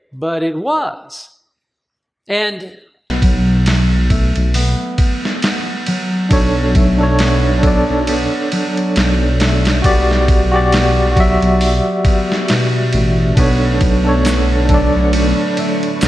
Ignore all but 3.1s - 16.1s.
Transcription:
Already playing: B1 A3 B3
3.22 F#3, kick, ride
3.66 snare, ride
4.10 A3, kick, ride
4.36 B1, ride
4.54 B3, open hi-hat
4.98 kick, ride
5.25 snare
5.42 B3, snare, ride
5.86 F#3, ride
6.29 B1 D4 A4 C#5, kick, ride
6.75 A3, kick, ride
6.99 D4 A4
7.03 C#5
7.19 B3, snare, ride
7.59 D4
7.63 A4, kick, ride
7.67 D5
7.90 B1
8.07 B3, ride
8.52 F#3, ride
8.77 ride
8.96 B1, snare, ride
9.40 A3, snare, ride
9.65 snare, ride
9.82 B1 B3 F#4 G4 D5, kick, ride
10.11 snare
10.28 kick, ride
10.52 F#4 G4 D5
10.72 B3, snare, ride
11.12 F#4
11.16 F#3 E5, kick, ride
11.42 B1, ride
11.61 open hi-hat
12.05 B3, kick, ride
12.32 snare
12.48 B2, snare, ride
12.93 A1, ride
13.35 B1 A3 B3 D4 A4 B4 C#6, kick, ride
13.39 C#5
13.81 kick, ride
14.05 D4 A4
14.09 C#5
14.25 B3, snare, ride, shaker
14.66 D4, kick, ride
14.70 F#3 A4
14.74 D5
14.96 B1
15.13 ride
15.57 A3, ride
15.83 ride
16.01 B1 B3, snare, ride, shaker

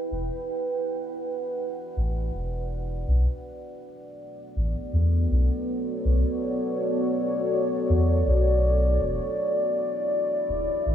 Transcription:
Already playing: E4 B4 D5 F#5 G5
0.11 E1
1.97 A1
2.34 E1
3.08 B1 B3
3.22 F#4
3.36 A4
4.53 A1 C#5
4.93 E2
5.30 B1
6.05 B1
7.90 E2
8.26 B1
9.00 E1 E4
9.65 B4
9.90 F#5
10.49 D1
10.57 G5
10.86 A1

